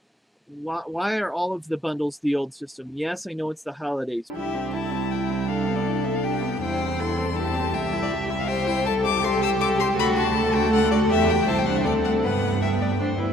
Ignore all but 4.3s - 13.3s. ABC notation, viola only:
X:1
M:3/4
L:1/8
Q:1/4=160
K:C
V:1 name="Viola"
E C E C E C | D B, D B, D B, | E C E C E C | G E G E G E |
[K:G] A G A G A G | A F A F A F | G2 E D C2 | B,2 B,2 D E |]